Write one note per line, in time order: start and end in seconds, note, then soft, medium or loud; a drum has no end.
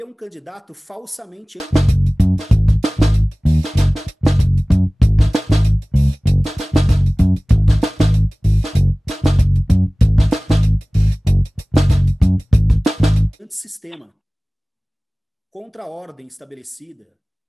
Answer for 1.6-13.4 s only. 1.73 2.08 F#1 medium
1.73 snare medium
1.73 closed hi-hat soft
1.88 kick medium
1.88 closed hi-hat medium
2.06 closed hi-hat soft
2.20 2.33 F#2 medium
2.20 kick medium
2.20 closed hi-hat medium
2.36 muted fingered electric bass stroke soft
2.36 snare soft
2.36 closed hi-hat soft
2.51 2.75 G#1 medium
2.51 kick medium
2.51 closed hi-hat medium
2.68 kick medium
2.68 closed hi-hat soft
2.83 snare medium
2.83 closed hi-hat medium
2.99 3.23 G#1 medium
2.99 snare medium
2.99 closed hi-hat soft
3.14 closed hi-hat medium
3.31 closed hi-hat soft
3.45 3.58 D#2 medium
3.45 open hi-hat medium
3.63 snare soft
3.63 closed hi-hat soft
3.75 3.89 F#1 loud
3.75 snare soft
3.75 closed hi-hat medium
3.95 snare soft
4.07 muted fingered electric bass stroke soft
4.07 closed hi-hat medium
4.23 4.58 F#1 medium
4.23 snare medium
4.23 closed hi-hat soft
4.39 kick medium
4.39 closed hi-hat medium
4.58 closed hi-hat soft
4.70 4.83 F#2 medium
4.70 kick medium
4.70 closed hi-hat medium
4.86 muted fingered electric bass stroke soft
5.01 5.25 G#1 loud
5.01 kick loud
5.01 closed hi-hat medium
5.19 kick medium
5.19 snare soft
5.33 snare medium
5.33 closed hi-hat medium
5.49 5.73 G#1 medium
5.49 snare medium
5.49 closed hi-hat soft
5.65 closed hi-hat medium
5.82 closed hi-hat soft
5.94 6.07 C#2 medium
5.94 open hi-hat medium
6.13 closed hi-hat soft
6.26 6.39 F#1 loud
6.26 closed hi-hat medium
6.44 snare soft
6.44 closed hi-hat soft
6.57 muted fingered electric bass stroke soft
6.57 snare soft
6.57 closed hi-hat medium
6.73 7.08 F#1 medium
6.73 snare medium
6.73 closed hi-hat soft
6.89 kick medium
6.89 snare soft
6.89 closed hi-hat medium
7.06 closed hi-hat soft
7.19 7.33 F#2 medium
7.19 kick medium
7.19 closed hi-hat medium
7.36 muted fingered electric bass stroke soft
7.36 closed hi-hat soft
7.49 7.75 G#1 loud
7.49 kick medium
7.49 closed hi-hat medium
7.68 kick medium
7.68 snare soft
7.68 closed hi-hat soft
7.82 snare medium
7.82 closed hi-hat soft
7.99 8.23 G#1 medium
7.99 snare medium
7.99 closed hi-hat soft
8.14 closed hi-hat medium
8.31 closed hi-hat soft
8.44 8.58 G#1 medium
8.44 open hi-hat medium
8.63 snare soft
8.63 closed hi-hat soft
8.75 8.88 F#1 loud
8.75 closed hi-hat medium
9.07 muted fingered electric bass stroke soft
9.07 snare soft
9.07 closed hi-hat medium
9.24 9.58 F#1 medium
9.24 snare medium
9.24 closed hi-hat soft
9.39 kick medium
9.39 closed hi-hat medium
9.56 closed hi-hat soft
9.70 9.83 F#2 medium
9.70 kick medium
9.70 closed hi-hat medium
9.86 muted fingered electric bass stroke soft
10.01 10.25 G#1 loud
10.01 kick medium
10.01 closed hi-hat medium
10.18 kick medium
10.18 snare soft
10.31 snare medium
10.31 closed hi-hat medium
10.49 10.73 G#1 medium
10.49 snare medium
10.49 closed hi-hat soft
10.63 closed hi-hat medium
10.81 closed hi-hat soft
10.94 11.08 G#1 medium
10.94 open hi-hat medium
11.12 closed hi-hat soft
11.27 11.39 F#1 loud
11.27 closed hi-hat medium
11.45 closed hi-hat soft
11.58 muted fingered electric bass stroke soft
11.58 closed hi-hat medium
11.74 12.09 F#1 medium
11.74 snare medium
11.74 closed hi-hat soft
11.90 kick medium
11.90 snare soft
11.90 closed hi-hat medium
12.07 closed hi-hat soft
12.22 12.34 F#2 medium
12.22 kick medium
12.22 closed hi-hat medium
12.38 muted fingered electric bass stroke soft
12.38 closed hi-hat soft
12.53 12.76 G#1 loud
12.53 kick medium
12.53 closed hi-hat medium
12.70 kick medium
12.70 closed hi-hat soft
12.85 snare medium
12.85 closed hi-hat medium
13.00 13.24 G#1 medium
13.00 snare medium
13.00 closed hi-hat soft
13.16 closed hi-hat medium
13.33 closed hi-hat soft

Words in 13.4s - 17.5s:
antissistema, contra a ordem estabelecida.